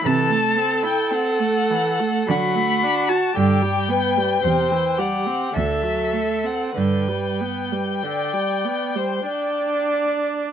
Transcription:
<<
  \new Staff \with { instrumentName = "Violin" } { \time 3/4 \key g \major \tempo 4 = 52 a''8. g''16 fis''4 b''8. a''16 | g''4. fis''8 e''8. fis''16 | g''2~ g''8 r8 | }
  \new Staff \with { instrumentName = "Violin" } { \time 3/4 \key g \major a'2 fis'4 | g'8 b'8 c''8 g'8 a'4 | b'4 d''8. c''16 d''4 | }
  \new Staff \with { instrumentName = "Viola" } { \clef bass \time 3/4 \key g \major e16 a16 c'16 e'16 c'16 a16 e16 a16 fis16 a16 d'16 fis'16 | d16 g16 b16 g16 c16 e16 g16 c'16 d16 fis16 a16 c'16 | d16 g16 b16 g16 d16 g16 b16 g16 d'4 | }
  \new Staff \with { instrumentName = "Cello" } { \clef bass \time 3/4 \key g \major c4 r4 d4 | g,4 e,4 d,4 | g,4 r2 | }
>>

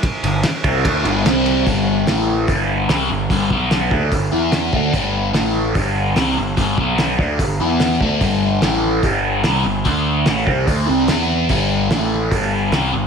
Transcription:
<<
  \new Staff \with { instrumentName = "Overdriven electric guitar" } { \clef bass \time 4/4 \key g \major \tempo 4 = 146 r8 <g, d>8 r8 <c g c'>8 <d a d'>8 <g, d g>8 <c g c'>4 | <g, d g>4 <a, e a>4 <g, d g>4 <c g c'>8 <g, d>8 | <g, d g>8 <b, fis b>4 <d a d'>8 <g, d>8 <e b e'>4 <d a d'>8 | <g, d g>4 <a, e a>4 <g, d g>4 <c g c'>8 <g, d>8 |
<g, d g>8 <b, fis b>4 <d a d'>8 <g, d>8 <e b e'>4 <d a d'>8 | <g, d g>4 <a, e a>4 <g, d g>4 <c g c'>8 <g, d>8 | <d a d'>4 <a, e a>8 <c g c'>8 <d a d'>8 <c g c'>8 <e b e'>4 | <g, d g>4 <a, e a>4 <g, d g>4 <c g c'>8 <g, d>8 | }
  \new Staff \with { instrumentName = "Picked electric bass" } { \clef bass \time 4/4 \key g \major r8 g,,8 r8 c,8 d,8 g,,8 c,4 | g,,4 a,,4 g,,4 c,8 g,,8 | g,,8 b,,4 d,8 g,,8 e,4 d,8 | g,,4 a,,4 g,,4 c,8 g,,8 |
g,,8 b,,4 d,8 g,,8 e,4 d,8 | g,,4 a,,4 g,,4 c,8 g,,8 | d,4 a,,8 c,8 d,8 c,8 e,4 | g,,4 a,,4 g,,4 c,8 g,,8 | }
  \new DrumStaff \with { instrumentName = "Drums" } \drummode { \time 4/4 <bd cymr>8 cymr8 <cymr sn>8 <bd cymr>8 <bd cymr>8 cymr8 <cymr sn>8 cymr8 | <hho bd>4 <hho sn>4 <hho bd>4 <hho sn>4 | <hho bd>8 bd8 <hho sn>8 bd8 <hho bd>4 <hho sn>8 bd8 | <hho bd>4 <hho sn>4 <hho bd>4 <hho sn>4 |
<hho bd>8 bd8 <hho sn>8 bd8 <hho bd>4 <hho sn>8 bd8 | <hho bd>4 <hho sn>4 <hho bd>4 <hho sn>4 | <hho bd>4 <hho sn>8 bd8 <hho bd>4 <hho sn>4 | <hho bd>4 <hho sn>4 <hho bd>4 <hho sn>4 | }
>>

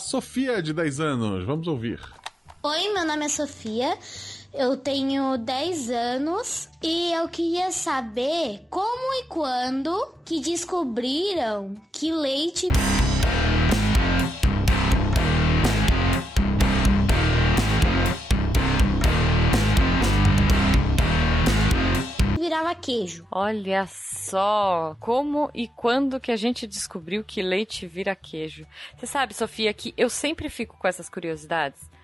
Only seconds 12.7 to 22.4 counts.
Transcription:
<<
  \new Staff \with { instrumentName = "Distorted electric guitar" } { \clef bass \time 4/4 \key c \minor \tempo 4 = 124 <c, g, c>8 <c, g,>8 <ees, bes, ees>4 <aes, ees aes>8 <f, c f>8 r8 <c, g,>8 | <c, g, c>8 <c, g,>8 <ees, bes, ees>4 <aes, ees aes>8 <f, c f>8 r8 <c, g,>8 | <c, g, c>8 <c, g,>8 <ees, bes, ees>4 <aes, ees aes>8 <f, c f>8 r8 <c, g,>8 | <c, g, c>8 <c, g,>8 <ees, bes, ees>4 <aes, ees aes>8 <f, c f>8 <g, d g>4 |
<c, g, c>8 <c, g,>8 <ees, bes, ees>4 <aes, ees aes>8 <f, c f>8 r8 <c, g,>8 | }
  \new Staff \with { instrumentName = "Distorted electric guitar" } { \clef bass \time 4/4 \key c \minor <c, g, c>8 <c, g,>8 <ees, bes, ees>4 <aes, ees aes>8 <f, c f>8 r8 <c, g,>8 | <c, g, c>8 <c, g,>8 <ees, bes, ees>4 <aes, ees aes>8 <f, c f>8 r8 <c, g,>8 | <c, g, c>8 <c, g,>8 <ees, bes, ees>4 <aes, ees aes>8 <f, c f>8 r8 <c, g,>8 | <c, g, c>8 <c, g,>8 <ees, bes, ees>4 <aes, ees aes>8 <f, c f>8 <g, d g>4 |
<c, g, c>8 <c, g,>8 <ees, bes, ees>4 <aes, ees aes>8 <f, c f>8 r8 <c, g,>8 | }
  \new Staff \with { instrumentName = "Fingered electric bass" } { \clef bass \time 4/4 \key c \minor c,,8 c,,8 ees,,4 aes,,8 f,,8 r8 c,,8 | c,,8 c,,8 ees,,4 aes,,8 f,,8 r8 c,,8 | c,,8 c,,8 ees,,4 aes,,8 f,,8 r8 c,,8 | c,,8 c,,8 ees,,4 aes,,8 f,,8 g,,4 |
c,,8 c,,8 ees,,4 aes,,8 f,,8 r8 c,,8 | }
  \new DrumStaff \with { instrumentName = "Drums" } \drummode { \time 4/4 <cymc bd>8 bd8 <cymc bd>4 <cymc sn>8 bd8 cymc8 bd8 | <cymc bd>8 bd8 <cymc bd>4 <cymc sn>8 bd8 cymc8 bd8 | <cymc bd>8 bd8 <cymc bd>4 <cymc sn>8 bd8 cymc8 bd8 | <cymc bd>8 bd8 <cymc bd>4 <cymc sn>8 bd8 sn8 toml16 tomfh16 |
<cymc bd>8 bd8 <cymc bd>4 <cymc sn>8 bd8 cymc8 bd8 | }
>>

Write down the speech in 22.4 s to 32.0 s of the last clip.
virava queijo. Olha só, como e quando que a gente descobriu que leite vira queijo. Você sabe, Sofia, que eu sempre fico com essas curiosidades.